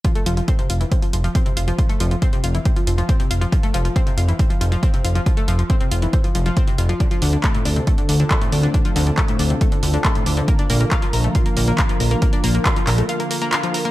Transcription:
<<
  \new Staff \with { instrumentName = "Analog synth pad" } { \time 4/4 \key f \major \tempo 4 = 138 << { r1 | r1 | r1 | r1 |
<a c' a'>1~ | <a c' a'>1 | <f bes bes'>1~ | <f bes bes'>1 | } \\ { r1 | r1 | r1 | r1 |
<d f'>1~ | <d f'>1~ | <d f'>1~ | <d f'>1 | } >> }
  \new Staff \with { instrumentName = "Synth pluck" } { \clef bass \time 4/4 \key f \major f16 a16 f16 f16 c'16 c16 f'16 e16 c'16 f16 f16 f16 c'16 c16 f'16 f16 | f16 a16 f16 f16 c'16 c16 f'16 e16 c'16 f16 f16 f16 c'16 c16 f'16 f16 | f16 a16 f16 f16 c'16 c16 f'16 e16 c'16 f16 f16 f16 c'16 c16 f'16 f16 | f16 a16 f16 f16 c'16 c16 f'16 e16 c'16 f16 f16 f16 c'16 c16 f'16 f16 |
d16 f16 d16 d16 a16 a,16 d'16 c16 a16 d16 d16 d16 a16 a,16 d'16 d16 | d16 f16 d16 d16 a16 a,16 d'16 c16 a16 d16 d16 d16 a16 a,16 d'16 d16 | bes16 d'16 bes16 bes16 f'16 f16 bes'16 a16 f'16 bes16 bes16 bes16 f'16 f16 bes'16 bes16 | bes16 d'16 bes16 bes16 f'16 f16 bes'16 a16 f'16 bes16 bes16 bes16 f'16 f16 bes'16 bes16 | }
  \new Staff \with { instrumentName = "Analog synth bass" } { \clef bass \time 4/4 \key f \major r8 f,,8 r8 f,,8 r8 f,,8 r8 f,,8 | r8 f,,8 r8 f,,8 r8 f,,8 r8 f,,8 | r8 f,,8 r8 f,,8 r8 f,,8 r8 f,,8 | r8 f,,8 r8 f,,8 r8 f,,8 r8 f,,8 |
r8 d,8 r8 d,8 r8 d,8 r8 d,8 | r8 d,8 r8 d,8 r8 d,8 r8 d,8 | r8 bes,,8 r8 bes,,8 r8 bes,,8 r8 bes,,8 | r8 bes,,8 r8 bes,,8 r2 | }
  \new DrumStaff \with { instrumentName = "Drums" } \drummode { \time 4/4 <hh bd>16 hh16 hh16 hh16 <hh bd>16 hh16 hh16 hh16 <hh bd>16 hh16 hh16 hh16 <hh bd>16 hh16 hh16 hh16 | <hh bd>16 hh16 hh16 hh16 <hh bd>16 hh16 hh16 hh16 <hh bd>16 hh16 hh16 hh16 <hh bd>16 hh16 hh16 hh16 | <hh bd>16 hh16 hh16 hh16 <hh bd>16 hh16 hh16 hh16 <hh bd>16 hh16 hh16 hh16 <hh bd>16 hh16 hh16 hh16 | <hh bd>16 hh16 hh16 hh16 <hh bd>16 hh16 hh16 hh16 <hh bd>16 hh16 hh16 hh16 <hh bd>16 hh16 hh16 hh16 |
<hh bd>16 hh16 hho16 hh16 <hc hh bd>16 hh16 hho16 hh16 <hh bd>16 hh16 hho16 hh16 <hc hh bd>16 hh16 hho16 hh16 | <hh bd>16 hh16 hho16 hh16 <hc hh bd>16 hh16 hho16 hh16 <hh bd>16 hh16 hho16 hh16 <hc hh bd>16 hh16 hho16 hh16 | <hh bd>16 hh16 hho16 hh16 <hc hh bd>16 hh16 hho16 hh16 <hh bd>16 hh16 hho16 hh16 <hc hh bd>16 hh16 hho16 hh16 | <hh bd>16 hh16 hho16 hh16 <hc hh bd>16 hh16 <hc hho>16 hh16 hh16 hh16 hho16 hh16 <hc hh>16 hh16 hho16 hh16 | }
>>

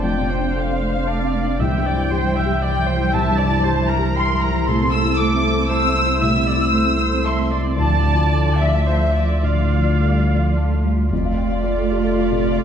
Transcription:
<<
  \new Staff \with { instrumentName = "Violin section" } { \time 3/4 \key d \minor \tempo 4 = 115 g''4 f''2 | g''2 g''4 | a''4. bes''8 c'''8 bes''8 | c'''8 e'''8 d'''4 e'''4 |
e'''2 c'''8 r8 | a''4. e''4. | d''2 r4 | d''2. | }
  \new Staff \with { instrumentName = "Viola" } { \time 3/4 \key d \minor d''8 c''4. d''4 | e''8 d''8 c''8 e''8 d''8 c''8 | e''8 d''8 c''8 bes'4. | a'2 c''4 |
e''8 d''8 c''4 e''8 d''8~ | d''2 c''8 d''8 | f''2~ f''8 r8 | f'2. | }
  \new Staff \with { instrumentName = "Felt piano" } { \time 3/4 \key d \minor \tuplet 3/2 { <f, d'>8 c8 d'8 a'8 f''8 d''8 a''8 f''8 d'8 } | \tuplet 3/2 { c,8 g,8 e'8 g'8 e''8 g'8 g''8 e''8 e'8 } | \tuplet 3/2 { c,8 g,8 e'8 g'8 e''8 g'8 g''8 e''8 e'8 } | \tuplet 3/2 { c,8 c8 e'8 a'8 e''8 a'8 a''8 e''8 e'8 } |
\tuplet 3/2 { c,8 c8 e'8 a'8 e''8 a'8 a''8 e''8 e'8 } | \tuplet 3/2 { d,8 a,8 f'8 a'8 d''8 f''8 a''8 d''8 f'8 } | \tuplet 3/2 { d,8 a,8 f'8 a'8 d''8 f''8 a''8 d''8 f'8 } | f,16 f''16 g''16 f''16 d''16 a'16 g'16 a'16 f'16 c16 d''16 a'16 | }
  \new Staff \with { instrumentName = "String section" } { \time 3/4 \key d \minor << { <f' d''>2. | <e' c''>2.~ | <e' c''>2.~ | <e' c''>2.~ |
<e' c''>2. | <f' d''>2.~ | <f' d''>2. | <f' d''>2. | } \\ { a2. | g2.~ | g2. | a2.~ |
a2.~ | a2.~ | a2. | a2. | } >> }
  \new Staff \with { instrumentName = "Cello" } { \clef bass \time 3/4 \key d \minor a16 c'16 a16 c'16 a16 c'16 a16 c'16 a16 c'16 a16 c'16 | e16 g16 e16 g16 e16 g16 e16 g16 e16 g16 e16 g16 | e16 g16 e16 g16 e16 g16 e16 g16 e16 g16 e16 g16 | a16 c'16 a16 c'16 a16 c'16 a16 c'16 a16 c'16 a16 c'16 |
a16 c'16 a16 c'16 a16 c'16 a16 c'16 a16 c'16 a16 c'16 | f16 d16 f16 d16 f16 d16 f16 d16 f16 d16 f16 d16 | f16 d16 f16 d16 g8 f8 a8 g8 | a2. | }
  \new Staff \with { instrumentName = "Sub bass" } { \clef bass \time 3/4 \key d \minor f,,2. | c,2.~ | c,2.~ | c,2.~ |
c,2. | d,2.~ | d,2. | f,,2. | }
>>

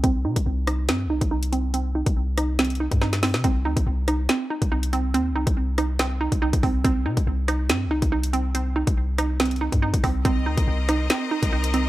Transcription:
<<
  \new Staff \with { instrumentName = "String section" } { \time 4/4 \key c \minor \tempo 4 = 141 r1 | r1 | r1 | r1 |
r1 | r1 | <c' bes' ees''>1 | }
  \new Staff \with { instrumentName = "Synth pluck" } { \time 4/4 \key c \minor c'8 ees'4 ees'8 c'8 ees'8 ees'8 c'8 | c'8 ees'4 ees'8 c'8 ees'8 ees'8 c'8 | c'8 ees'4 ees'8 c'8 ees'8 ees'8 c'8 | c'8 ees'4 ees'8 c'8 ees'8 ees'8 c'8 |
c'8 ees'4 ees'8 c'8 ees'8 ees'8 c'8 | c'8 ees'4 ees'8 c'8 ees'8 ees'8 c'8 | c'8 ees'4 ees'8 c'8 ees'8 ees'8 c'8 | }
  \new Staff \with { instrumentName = "808-style bass" } { \clef bass \time 4/4 \key c \minor c,8 c16 c,16 c,4 g,16. c,16. c,4~ c,16~ | c,8. c,2 g,4 c16 | c,8 d,16 c,16 c,4 r8. c,4~ c,16 | ees,16. c,16. c,2 c,8 c,16 c,8 |
c,8 c16 c,16 c,4 g,16. c,16. c,4~ c,16~ | c,8. c,2 g,8 c,16 c,8 | c,8 d,16 c,16 c,4 r8. c,4~ c,16 | }
  \new DrumStaff \with { instrumentName = "Drums" } \drummode { \time 4/4 <hh bd>8. <hh bd>16 r8 <hh ss>8 <hh sn>8. <hh bd>16 r16 hh16 hh8 | hh8. <hh bd>16 r8 <hh ss>8 <hh sn>32 hh32 hh32 hh16. <hh bd>16 sn16 <hh sn>16 <hho sn>16 sn16 | <hh bd>8. <hh bd>16 r8 <hh ss>8 <hh sn>8. <hh bd>16 r16 hh16 hh8 | hh8. <hh bd>16 r8 <hh ss>8 <hh sn>8. <hh bd>16 r16 <hh bd>16 <hho bd>8 |
<hh bd>8. <hh bd>16 r8 <hh ss>8 <hh sn>8. <hh bd>16 r16 hh16 hh8 | hh8. <hh bd>16 r8 <hh ss>8 <hh sn>32 hh32 hh32 hh16. <hh bd>16 r16 <hh bd>16 <hho bd ss>8 | <hh bd>8. <hh bd>16 r8 <hh ss>8 <hh sn>8. <hh bd>16 r16 hh16 hh8 | }
>>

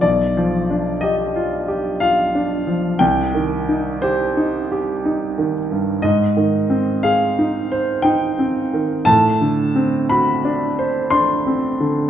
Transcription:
\new Staff \with { instrumentName = "Grand piano" } { \time 3/4 \key aes \lydian \tempo 4 = 59 << { d''4 ees''4 f''4 | g''4 c''4. r8 | ees''4 f''4 g''4 | a''4 b''4 c'''4 | } \\ { \tuplet 3/2 { b,,8 f8 d'8 g'8 f'8 g'8 f'8 d'8 f8 } | \tuplet 3/2 { c,8 ees8 ees'8 g'8 ees'8 g'8 ees'8 ees8 g,8 } | \tuplet 3/2 { aes,8 ees8 c'8 aes'8 ees'8 c''8 ees'8 c'8 ees8 } | \tuplet 3/2 { a,8 d8 c'8 fis'8 d'8 c''8 d'8 c'8 d8 } | } >> }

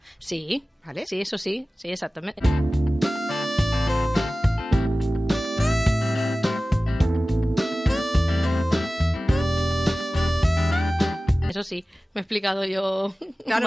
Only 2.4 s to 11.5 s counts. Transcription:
<<
  \new Staff \with { instrumentName = "Harmonica" } { \time 4/4 \key a \minor \tempo 4 = 105 r4 f''8 d''4 c''8 f''8. r16 | r4 d''8 e''4 e''8 c''8. r16 | r4 e''8 d''4 c''8 e''8. r16 | d''4. d''8 e''8 g''4 r8 | }
  \new Staff \with { instrumentName = "Reed electric piano" } { \time 4/4 \key a \minor <a c' d' f'>1 | <a c' e' g'>1 | <b c' e' a'>1 | <gis b d' g'>1 | }
  \new Staff \with { instrumentName = "Clean electric guitar" } { \time 4/4 \key a \minor <d c' f' a'>16 r4 r16 <d c' f' a'>16 r8 <d c' f' a'>16 <d c' f' a'>16 r16 <d c' f' a'>16 r8 <c' f' a'>16 | <a, g c' e'>16 r4 r16 <a, g c' e'>16 r8 <a, g c' e'>16 <a, g c' e'>16 r16 <a, g c' e'>16 r8 <g c' e'>16 | r4. <a, g c' e'>16 r8 <a, g c' e'>16 <a, g c' e'>16 r16 <a, g c' e'>16 r8 <g c' e'>16 | <e gis d' g'>16 r4 r16 <e gis d' g'>16 r8 <e gis d' g'>16 <e gis d' g'>16 r16 <e gis d' g'>16 r8 <gis d' g'>16 | }
  \new Staff \with { instrumentName = "Fingered electric bass" } { \clef bass \time 4/4 \key a \minor d,8 d,8 r4 a,,4. a,,16 r16 | a,,4. a,,8 a,4. a,,8 | e,8 a,,8 r4 e,4. e,16 r16 | e,,4. e,,8 e,4. e,,8 | }
  \new DrumStaff \with { instrumentName = "Drums" } \drummode { \time 4/4 <hh bd>8 hh8 <hh sn tamb>8 hh8 <hh bd>8 hh8 <hh sn tamb>8 <hh bd>8 | <hh bd>8 hh8 <hh sn tamb>8 hh8 <hh bd>8 hh8 <hh sn tamb>8 <hh bd>8 | <hh bd>8 hh8 <hh sn tamb>8 <hh bd>8 <hh bd>8 hh8 <hh sn tamb>8 hh8 | <hh bd>8 hh8 <hh sn tamb>8 hh8 <hh bd>8 hh8 <hh sn tamb>8 <hh bd>8 | }
>>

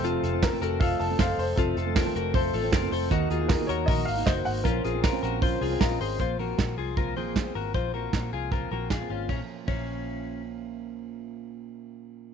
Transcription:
<<
  \new Staff \with { instrumentName = "Upright piano" } { \time 4/4 \key bes \minor \tempo 4 = 155 r4 bes'8 a'8 f''8 a''8 f''8 c''8 | a'2 r2 | r4 bes'8 des''8 ees''8 f''8 ees''8 ges''8 | bes'2 r2 |
r1 | r1 | r1 | r1 | }
  \new Staff \with { instrumentName = "Synth keys" } { \time 4/4 \key bes \minor <c' f' a' c''>8 r8 <c' a'>8 r8 <c' f' a' ees''>8 r8 <c' f' a' ees''>8 r8 | <c' f' a' c''>8 r8 <c' f' a' c''>8 r8 <c' f' a' c''>8 r8 <c' f' a' c''>8 r8 | <ees' ges' bes' ees''>8 r8 <ees' ges' bes' ees''>8 r8 <ees' ges' bes' ees''>8 r8 <ees' ges' bes' ees''>8 r8 | <des' f' bes' c''>8 r8 <des' f' bes' c''>8 r8 <des' f' bes' c''>8 r8 <des' f' bes' ees''>8 r8 |
r1 | r1 | r1 | r1 | }
  \new Staff \with { instrumentName = "Clean electric guitar" } { \time 4/4 \key bes \minor <c' f'>8 <f' a'>4 <ges' bes'>8 <f' a'>4 <a' c''>4 | <c' f'>8 <f' a'>8 <f' bes'>8 <ges' bes'>8 <a' c''>8 <f' a'>8 <f' bes'>8 <a' c''>8 | <ees' ges'>8 <f' aes'>4 <ges' bes'>8 <ges' bes'>4 <ges' c''>4 | <des' f'>8 <f' aes'>8 <f' bes'>8 <ges' bes'>8 <f' c''>8 <f' aes'>8 <f' bes'>8 <aes' c''>8 |
<f' c''>8 <ges' bes'>4 <f' aes'>8 <f' bes'>8 <aes' c''>4 <ges' bes'>8 | <f' c''>8 <ges' bes'>4 <f' aes'>8 <f' bes'>8 <ges' bes'>8 <f' aes'>8 <des' f'>8 | des'8 r8 des'2 r4 | r1 | }
  \new Staff \with { instrumentName = "Steel-string acoustic guitar" } { \time 4/4 \key bes \minor <f, c f a c' a'>8. <f a c' a'>8 <f, c f a c' a'>8. <f a c' a'>8. <f a c' a'>8 <f a c' a'>8. | <f a c' a'>8. <f a c' a'>8 <f, c f a c' a'>8. <f a c' a'>8. <f a c' a'>8 <f a c' a'>8. | <ees bes ees' ges'>8. <bes ees' ges'>8 <ees bes ees' ges'>8. <ees bes ees' ges'>8. <bes ees' ges'>8 <bes ees' ges'>8. | <f c' des' f'>8. <c' des' f'>8 <bes, f c' des' f'>8. <f c' des' f'>8. <c' des' f'>8 <c' des' f'>8. |
<f bes c' f'>8 <f bes c' f'>8 <f bes c' f'>4 <bes, f bes c' f'>8 <bes, f bes c' f'>8. <bes c' f'>8. | <f bes c' f'>8 <f bes c' f'>8 <f bes c' f'>4 <bes, f bes c' f'>8 <bes, f bes c' f'>8. <bes c' f'>8. | <bes, f bes des' f'>16 r8. <bes, f bes des' f'>2.~ | <bes, f bes des' f'>1 | }
  \new Staff \with { instrumentName = "Fingered electric bass" } { \clef bass \time 4/4 \key bes \minor f,,8 f,,8. r16 f,,4 f,,8 ges,,8 f,,8 | f,,8 f,,8. r16 f,,4 a,,8 ges,,8 f,,8 | ees,8 ees,8. r16 ees,8 bes,,8 aes,,8 ges,,8 aes,,8 | bes,,8 bes,,8. r16 bes,,4 c,8 bes,,8 aes,,8 |
bes,,4 bes,8 c,4 bes,,4 aes,,8 | bes,,4 bes,8 c,4 bes,,4 aes,,8 | bes,,8 r8 bes,,2.~ | bes,,1 | }
  \new DrumStaff \with { instrumentName = "Drums" } \drummode { \time 4/4 <hho hhp>8 <hho hhp>8 <hho hhp bd sn>8 <hho hhp>8 <hho hhp bd>8 <hho hhp>8 <hho hhp bd sn>8 <hho hhp>8 | <hho hhp bd>8 <hho hhp>8 <hho hhp bd sn>8 <hho hhp>8 <hho hhp bd>8 <hho hhp>8 <hho hhp bd sn>8 <hho hhp>8 | <hho hhp bd>8 <hho hhp>8 <hho hhp bd sn>8 <hho hhp>8 <hho hhp bd>8 <hho hhp>8 <hho hhp bd sn>8 <hho hhp>8 | <hho hhp bd>8 <hho hhp>8 <hho hhp bd sn>8 <hho hhp>8 <hho hhp bd>8 <hho hhp>8 <hho hhp bd sn>8 <hho hhp>8 |
<hh bd>8 hho8 <bd sn>8 hho8 <hh bd>8 hho8 <bd sn>8 hho8 | <hh bd>4 <bd sn>4 <hh bd>4 <bd sn>4 | <bd cymr>4 <bd cymr>4 r4 r4 | r4 r4 r4 r4 | }
>>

